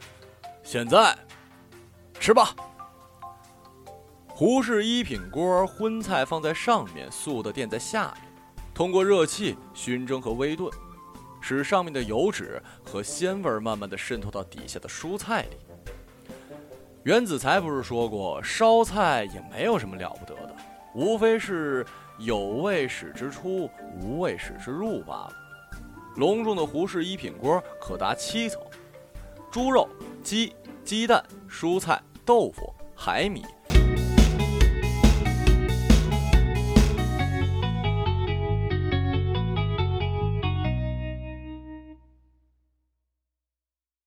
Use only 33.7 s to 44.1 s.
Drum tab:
HH |xoxoxoxo|xoxoxoxo|--------|--------|
SD |--o---o-|--o---o-|--------|--------|
BD |o-o-o-o-|o-o-o-o-|--------|--------|

HH |--------|--------|
SD |--------|--------|
BD |--------|--------|